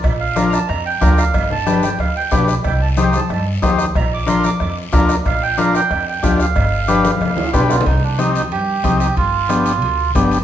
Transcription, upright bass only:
X:1
M:4/4
L:1/8
Q:1/4=184
K:Bb
V:1 name="Upright bass" clef=bass
B,,,4 F,,2 D,,2 | G,,,4 D,,2 =B,,,2 | C,,4 G,,2 E,,2 | B,,,4 F,,2 D,,2 |
B,,,4 F,,2 D,,2 | G,,,4 D,,2 =B,,,2 | [K:Cm] C,,4 G,,2 C,,2 | G,,,4 D,,2 G,,,2 |]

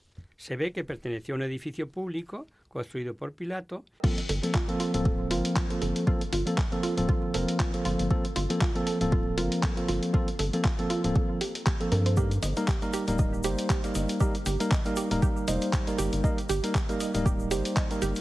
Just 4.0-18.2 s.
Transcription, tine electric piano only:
X:1
M:4/4
L:1/16
Q:"Swing 16ths" 1/4=118
K:Gm
V:1 name="Tine electric piano"
[F,B,CA] z2 [F,B,CA] z [F,B,CA]2 [F,B,CA]3 [F,B,CB]3 [F,B,CA]3 | [F,B,CA] z2 [F,B,CA] z [F,B,CA]2 [F,B,CA]3 [F,B,CB]3 [F,B,CA]3 | [F,B,CA] z2 [F,B,CA] z [F,B,CA]2 [F,B,CA]3 [F,B,CB]3 [F,B,CA]3 | [F,B,CA] z2 [F,B,CA] z [F,B,CA]2 [F,B,CA]3 z3 [F,B,CA]3 |
[G,B,EB] z2 [G,B,EB] z [G,B,EB]2 [G,B,EB]3 [G,B,Ec]3 [G,B,EB]3 | [G,B,EB] z2 [G,B,EB] z [G,B,EB]2 [G,B,EB]3 [G,B,Ec]3 [G,B,EB]3 | [G,B,EB] z2 [G,B,EB] z [G,B,EB]2 [G,B,EB]3 [G,B,Ec]3 [G,B,EB]3 |]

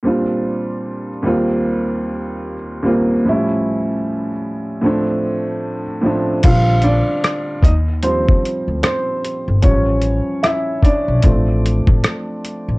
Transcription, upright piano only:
X:1
M:4/4
L:1/16
Q:"Swing 16ths" 1/4=75
K:Bb
V:1 name="Upright piano"
[B,,G,CDF]4- [B,,G,CDF] z [E,,G,B,CF]6 z2 [E,,G,B,CF]2 | [A,,F,G,^C=E]4- [A,,F,G,CE] z3 [A,,F,A,=CD]4 z2 [A,,F,A,CD]2 | [Ff]2 [Dd]4 [Ee]2 [Cc]4 [Cc]4 | ^c4 [=E=e]2 [Dd]8 z2 |]
V:2 name="Upright piano" clef=bass
z16 | z16 | [D,G,C]2 z6 [F,G,]6 z2 | [F,G,^C]6 z2 [F,A,=C]8 |]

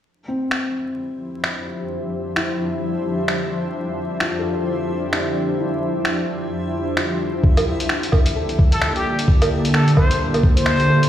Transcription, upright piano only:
X:1
M:4/4
L:1/16
Q:"Swing 16ths" 1/4=130
K:Dm
V:1 name="Upright piano"
z2 C8- C z4 z | z4 E8- E z3 | z4 F A c6 D4 | E8- E z3 F4- |
F2 z6 A8- | A z12 z A2 |]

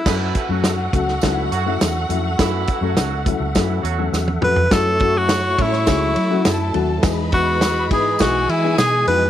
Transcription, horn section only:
X:1
M:4/4
L:1/16
Q:1/4=103
K:F#phr
V:1 name="Horn section"
[E,E]3 [F,F]3 z2 [E,E]2 [F,F]2 z4 | [E,E]3 [F,F]3 z2 [E,E]2 [F,F]2 z4 | [K:F#dor] z16 | z16 |]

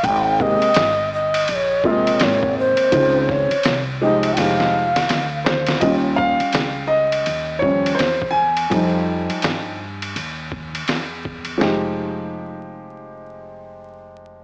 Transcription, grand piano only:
X:1
M:4/4
L:1/8
Q:"Swing 16ths" 1/4=83
K:Fm
V:1 name="Grand piano"
z [C,A,B,G] z3 [B,,C,A,B,F]3 | [E,CDF] z2 [F,A,EG] [F,A,EG] z2 c | e f2 e2 d c a- | a6- a z |
[F,A,EG]8 |]
V:2 name="Grand piano" clef=bass
z8 | z8 | [G,DF]4- [G,DF] [F,G,D] z2 | [F,G,E]3 z4 z |
z8 |]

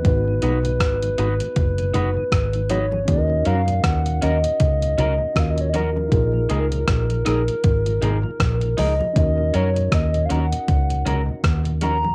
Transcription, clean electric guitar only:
X:1
M:4/4
L:1/8
Q:"Swing 16ths" 1/4=79
K:Ebm
V:1 name="Clean electric guitar"
z [EGc] z [EGc] z [EGc] z [EGc] | z [DGB] z [DGB] z [DGB] z [DGB] | z [EAB] z [EAB] z [EAB] z [EAB] | z [DGB] z [DGB] z [DGB] z [DGB] |]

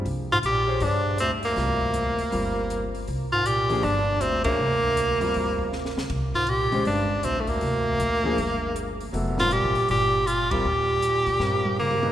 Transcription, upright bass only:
X:1
M:4/4
L:1/8
Q:"Swing" 1/4=159
K:Ebmix
V:1 name="Upright bass" clef=bass
C,,2 B,,,2 G,,4 | C,,3 z G,,,4 | C,,4 G,,,3 B,,, | C,,3 z G,,,3 D,, |
C,,3 z G,,,2 B,,,2 | C,,2 B,,,2 G,,,4 | F,,,2- (3F,,, G,,, B,,, G,,,4 | E,,3 B,, G,,4 |]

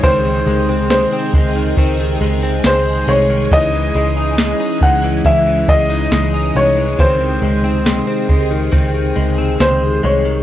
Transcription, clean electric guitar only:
X:1
M:4/4
L:1/16
Q:1/4=69
K:G#phr
V:1 name="Clean electric guitar" clef=bass
[D,^B,] D, G, B, G, B, G, D, [D,B,] D, G, B, G,2 G, D, | [E,D] E, G, D G, D G, E, E, E, G, D G, D G, E, | [D,^B,] D, G, B, G, B, G, D, [D,B,] D, G, B, G,2 G, D, |]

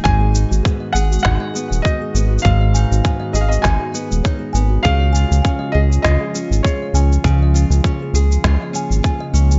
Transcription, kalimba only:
X:1
M:4/4
L:1/16
Q:"Swing 16ths" 1/4=100
K:G#dor
V:1 name="Kalimba"
F G G F G d g F g d G d F G G F | G d g F g d G d F G d G, c G g F | G d g E g d G E E G G E G d g E | g d G E E G G E G d g E g d G E |]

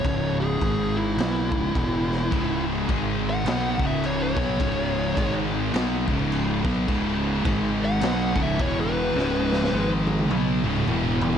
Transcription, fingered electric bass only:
X:1
M:4/4
L:1/8
Q:"Swing" 1/4=105
K:C#m
V:1 name="Fingered electric bass" clef=bass
C,,,2 G,,,2 B,,, C,,, E,,,2 | C,,,2 G,,,2 B,,, C,,,2 B,,, | C,,,2 G,,,2 B,,, C,,,2 B,,, | C,,,2 G,,,2 B,,, C,,, E,,,2 |
C,,,2 G,,,2 B,,, C,,, E,,,2 |]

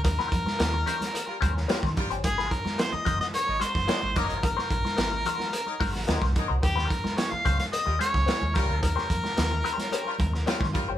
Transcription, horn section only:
X:1
M:4/4
L:1/16
Q:1/4=109
K:Eb
V:1 name="Horn section"
z8 z [G,FB] z2 [G,FB] z [G,FB]2 | z8 z [_G,EB] z2 [G,EB] z [G,EB]2 | z8 z [_G,EB] z2 [G,EB] z [G,EB]2 | z8 z [G,FB] z2 [G,FB] z [G,FB]2- |
[G,FB] z8 [G,FB] z2 [G,FB] z [G,FB]2 |]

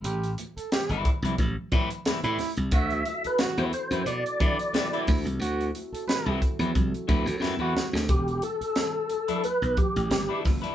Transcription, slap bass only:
X:1
M:4/4
L:1/16
Q:"Swing 16ths" 1/4=89
K:Em
V:1 name="Slap bass" clef=bass
A,,,2 z3 G,,, z C,, A,,, z A,, z2 A,, z C,, | D,,2 z3 E,, z F,, B,, z D, z3 D,, C,, | D,,2 z3 C,, z E,, C,, z D,, D,, F,, E,, z D,, | E,,,2 z6 z B,,, z A,,, G,,, z F,,, z |]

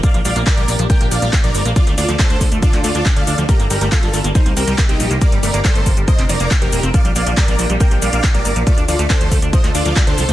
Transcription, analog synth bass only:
X:1
M:4/4
L:1/16
Q:1/4=139
K:Bb
V:1 name="Analog synth bass" clef=bass
z B,,, B,,, B,,, z B,,, B,,, B,,, z B,,, B,,, B,,, z B,,, G,,, B,,, | z D,, D,, D,, z D,, D,, D,, z D,, D,, D,, z D,, D,, D,, | z G,,, G,,, G,,, z G,,, G,,, G,,, z C,, C,, C,, z C,, B,,, C,, | z G,,, G,,, G,,, z G,,, G,,, G,,, z F,,, F,,, F,,, z F,,, E,,, F,,, |
z B,,, B,,, B,,, z B,,, B,,, B,,, z B,,, B,,, B,,, z B,,, G,,, B,,, | z D,, D,, D,, z D,, D,, D,, z D,, D,, D,, z D,, C,, D,, |]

